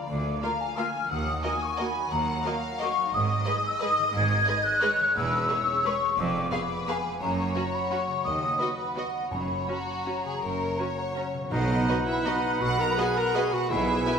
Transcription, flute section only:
0.09 D6
0.43 A#5
0.60 G#5
0.77 F6
1.10 D#6
1.62 C#6
1.79 B5
2.11 A#5
2.80 C#6
3.13 D#6
3.64 E6
3.82 D#6
4.14 G#6
4.65 F#6
5.16 E6
5.85 C#6
6.18 D6
6.52 D6
6.89 G#5
7.22 A#5
7.75 B5
7.91 C#6
8.25 D#6
8.77 B5
8.96 F#5
9.31 B5
9.62 B5
9.69 A#5
11.53 B5
13.70 B5

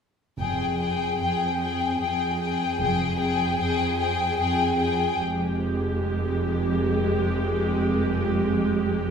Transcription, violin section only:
0.39 G#4 G5
0.79 G#4 G5
1.20 G#4 G5
1.59 G#4 G5
1.99 G#4 G5
2.39 G#4 G5
2.80 G#4 G5
3.18 G#4 G5
3.58 G#4 G5
3.98 G#4 G5
4.38 G#4 G5
4.78 G#4 G5

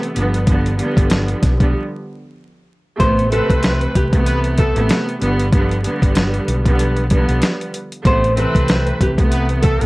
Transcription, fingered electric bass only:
0.16 G1
0.97 G1
1.43 B1
3.00 A1
3.50 C2
3.96 C2
4.76 A1
5.22 G1
6.03 G1
6.48 B1
7.29 B1
8.05 A1
8.55 C2
9.01 C2
9.82 A1

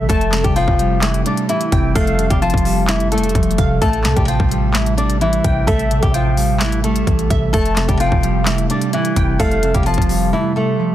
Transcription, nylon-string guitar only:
0.09 A3 A4
0.44 G3 G4
0.56 F3 F4
1.02 E3 E4
1.26 D4 D5
1.49 E3 E4
1.95 A3 A4
2.30 G3 G4
2.42 F3 F4
2.89 E3 E4
3.12 A3 A4
3.82 A3 A4
4.16 G3 G4
4.28 F3 F4
4.75 E3 E4
4.97 D4 D5
5.21 E3 E4
5.67 A3 A4
6.03 G3 G4
6.14 F3 F4
6.60 E3 E4
6.84 A3 A4
7.53 A3 A4
7.88 G3 G4
8.00 F3 F4
8.46 E3 E4
8.70 D4 D5
8.93 E3 E4
9.39 A3 A4
9.74 G3 G4
9.86 F3 F4
10.33 E3 E4
10.56 A3 A4

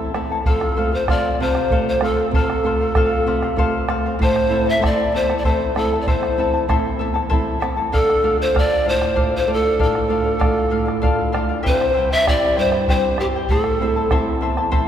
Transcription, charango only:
Already playing: E4 A4 C5 E5 A5
0.14 E4 A4 E5 A5
0.32 E4 A4 A5
0.46 A4 C5 F5
0.76 A4 C5 F5
0.93 C5 F5
1.09 A4 C5 F5
1.40 A4 C5 F5
1.56 C5 F5
1.72 A4 C5 F5
2.03 A4 C5 F5
2.19 C5 F5
2.34 A4 C5 F5
2.65 A4 C5 F5
2.81 C5 F5
2.96 A4 C5 F5
3.27 A4 C5 F5
3.43 C5 F5
3.58 A4 C5 F5
3.89 A4 C5 F5
4.06 C5 F5
4.22 E4 A4 C5 E5 A5
4.52 E4 A4 E5 A5
4.66 E4 A4 A5
4.82 E4 A4 C5 E5 A5
5.14 E4 A4 E5 A5
5.29 E4 A4 A5
5.45 E4 A4 C5 E5 A5
5.76 E4 A4 E5 A5
5.93 E4 A4 A5
6.07 E4 A4 C5 E5 A5
6.39 E4 A4 E5 A5
6.54 E4 A4 A5
6.69 E4 A4 C5 E5 A5
6.99 E4 A4 E5 A5
7.14 E4 A4 A5
7.29 E4 A4 C5 E5 A5
7.60 E4 A4 E5 A5
7.76 E4 A4 A5
7.92 A4 D5 F5
8.23 A4 D5 F5
8.38 D5 F5
8.55 A4 D5 F5
8.86 A4 D5 F5
9.02 D5 F5
9.15 A4 D5 F5
9.47 A4 D5 F5
9.62 D5 F5
9.79 A4 D5 F5
10.09 A4 D5 F5
10.24 D5 F5
10.39 A4 D5 F5
10.70 A4 D5 F5
10.85 D5 F5
11.02 A4 D5 F5
11.32 A4 D5 F5
11.49 D5 F5
11.63 E4 G4 C5 E5 G5
11.94 E4 C5 E5 G5
12.10 E4 C5 G5
12.27 E4 G4 C5 E5 G5
12.55 E4 C5 E5 G5
12.72 E4 C5 G5
12.88 E4 G4 C5 E5 G5
13.19 E4 C5 E5 G5
13.36 E4 C5 G5
13.50 E4 A4 C5 E5 A5
13.82 E4 C5 E5 A5
13.96 E4 C5 A5
14.11 E4 A4 C5 E5 A5
14.41 E4 C5 E5 A5
14.57 E4 C5 A5
14.71 E4 A4 C5 E5 A5

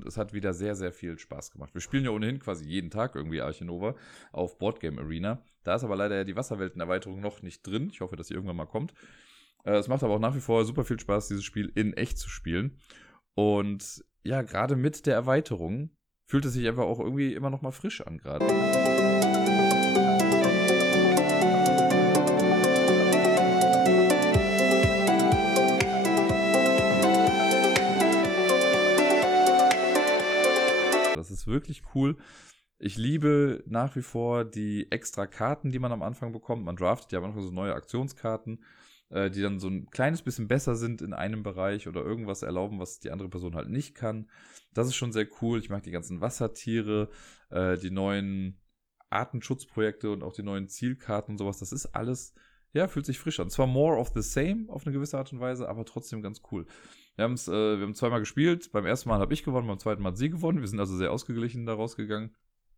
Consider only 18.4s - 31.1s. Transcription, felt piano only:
Already playing: G3 C4 E4
18.49 G3
18.73 C4
18.98 G3
19.22 E4
19.47 G3
19.71 C4
19.95 G3
20.20 E4
20.44 F#3
20.69 C4
20.93 F#3
21.17 D4
21.42 F#3
21.66 C4
21.91 F#3
22.15 D4
22.39 F#3
22.64 C4
22.88 F#3
23.12 D4
23.37 F#3
23.61 C4
23.86 F#3
24.10 D4
24.34 G3
24.59 C4
24.83 G3
25.08 E4
25.32 G3
25.56 C4
25.80 G3
26.05 E4
26.29 G3
26.54 C4
26.78 G3
27.03 E4
27.27 G3
27.51 C4
27.76 G3
28.01 E4
28.25 F#3
28.49 C4
28.74 F#3
28.98 D4
29.23 F#3
29.47 C4
29.71 F#3
29.95 D4
30.20 F#3
30.44 C4
30.68 F#3
30.93 D4

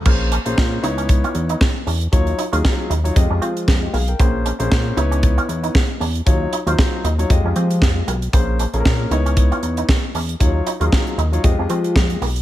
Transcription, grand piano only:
0.05 A#3 C#4 G#4 C5
0.45 A#3 C#4 G#4 C5
0.82 B3 D#4 E4 C#5
2.12 F#3 D#4 F4 C#5
2.52 F#3 D#4 F4 G#4
3.04 F#3 D#4 F4 C#5
3.15 G#3 F4 G4 D#5
3.82 G4 D#5
3.93 G#4 F5
4.08 A#4 G5
4.19 A#3 C#4 G#4 C5
4.59 A#3 C#4 G#4 C5
4.96 B3 D#4 E4 C#5
6.26 F#3 D#4 F4 C#5
6.66 F#3 D#4 F4 C5
7.18 F#3 D#4 F4 C#5
7.30 G#3 F4 G4 D#5
8.33 A#3 C#4 G#4 C5
8.73 A#3 C#4 G#4 A4
8.80 A#4
9.11 B3 D#4 E4 C#5
10.40 F#3 D#4 F4 C#5
10.80 F#3 D#4 F4 G#4
11.32 F#3 D#4 F4 C#5
11.44 G#3 F4 G4 D#5

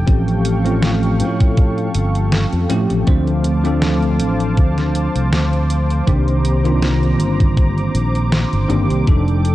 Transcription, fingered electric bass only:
0.07 A1
1.20 A2
1.95 G1
2.53 F2
2.70 A2
2.91 A1
3.07 D2
4.20 A1
4.57 D2
5.15 C2
5.32 D2
6.07 C2
7.20 G1
7.95 A#1
8.53 G1
8.70 G1
8.90 C2
9.07 F1

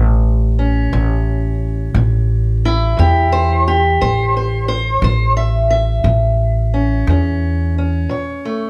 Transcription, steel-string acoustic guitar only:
Already playing: A2 A4
0.59 C#4
0.93 A2
1.96 A2
2.65 E4
2.97 A2 G4
3.32 C5
3.68 G4
4.01 E2 C5
4.37 C5
4.68 C5
5.04 E2 C5
5.37 E5
5.70 E5
6.04 E2
6.74 C#4
7.09 E2 C#4
7.78 C#4
8.09 A2 C#5
8.45 A3

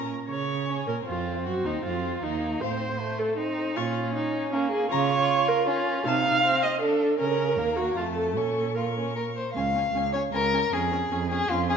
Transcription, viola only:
0.29 C#5
0.88 A#4
1.08 F4
1.47 F#4
1.66 D#4
1.85 F4
2.23 D#4
2.61 C5
3.19 A4
3.37 D#4
3.76 F4
4.15 D#4
4.52 C#4
4.71 G#4
4.91 C#5
5.48 A#4
5.68 F4
6.06 F5
6.63 D#5
6.81 A4
7.20 A#4
7.77 F#4
7.96 F4
8.15 A4
8.34 A4
8.75 A#4
9.55 C#4
9.75 C#4
9.95 C#4
10.15 C#4
10.34 C#4
10.53 C#4
10.72 C#4
10.91 C#4
11.11 C#4
11.31 C#4
11.51 C#4
11.70 C#4

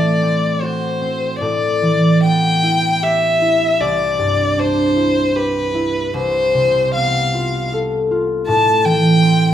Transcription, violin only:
Already playing: D5
0.62 C5
1.40 D5
2.24 G5
3.03 E5
3.81 D5
4.59 C5
5.36 B4
6.14 C5
6.95 F5
8.48 A5
8.85 G5

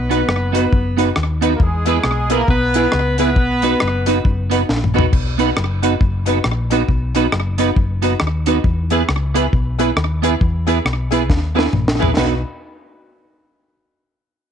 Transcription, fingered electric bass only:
Already playing: B1
0.28 F#1
0.73 F#1
1.17 D#2
1.60 E2
2.04 B1
2.48 B1
2.93 C#2
3.36 B1
3.82 F#1
4.25 F#1
4.69 A#1
5.13 B1
5.57 F#1
6.01 F#1
6.45 A#1
6.88 B1
7.32 F#1
7.76 F#1
8.21 D#2
8.64 E2
9.09 C#2
9.53 B1
9.96 D#2
10.41 E2
10.85 B1
11.30 D#2
11.73 A#1
12.17 B1

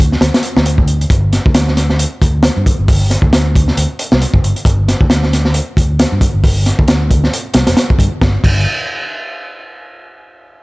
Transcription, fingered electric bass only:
Already playing: D2
0.21 D2
0.56 D2
1.10 G1
1.46 D2
2.22 D2
2.57 G2
2.79 G1
3.22 D2
3.77 D2
4.12 C2
4.34 G1
4.44 G1
4.65 G1
5.01 D2
5.77 D2
6.12 G2
6.34 G1
6.79 D2
7.55 C2
7.67 F1
7.99 G2
8.21 G1
8.44 G1

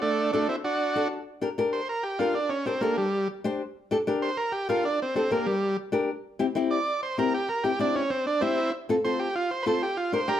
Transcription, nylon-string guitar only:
0.33 D4 F#4 A4
0.95 D4 F#4 A4
1.41 D4 G4 A#4
1.58 D4 G4 A#4
2.19 D4 G4 A#4
2.66 D4 G4 A#4
2.81 D4 G4 A4
3.44 D4 G4 C5
3.91 D4 G4 A4
4.07 D4 G4 A#4
4.69 D4 G4 A#4
5.15 D4 G4 A4
5.31 D4 G4 A#4
5.92 D4 G4 A#4
6.39 C4 E4 G4
6.55 C4 E4 G4
7.18 C4 E4 G4
7.64 C4 E4 G4
7.79 C4 E4 G4
8.42 C4 E4 G4
8.89 C4 F4 A4
9.05 C4 F4 A4
9.66 C4 F4 A4
10.12 D4 G4 A#4
10.28 D4 G4 A#4

